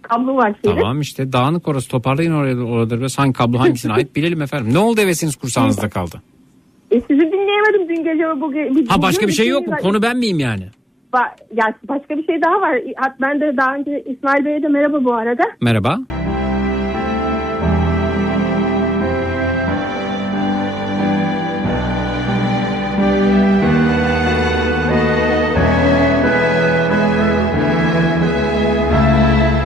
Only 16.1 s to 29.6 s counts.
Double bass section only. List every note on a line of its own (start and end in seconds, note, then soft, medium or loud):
16.10 16.90 C2 soft
16.94 17.62 D2 medium
17.62 18.98 E2 soft
19.01 19.67 F2 medium
19.68 21.64 G2 medium
21.65 22.98 B1 medium
22.98 23.62 C2 medium
23.63 25.52 D#2 medium
25.56 27.51 E2 medium
27.55 28.88 D2 medium
28.90 29.64 C#2 medium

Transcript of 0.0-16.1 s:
kablo var şeyde. Tamam işte dağınık orası toparlayın oraya orada biraz hangi kablo hangisine ait bilelim efendim. Ne oldu hevesiniz kursağınızda kaldı? E, sizi dinleyemedim dün gece. ve Bugün, Ha başka bir şey yok mu? Konu ben miyim yani? Ba- ya başka bir şey daha var. Ben de daha önce İsmail Bey'e de merhaba bu arada. Merhaba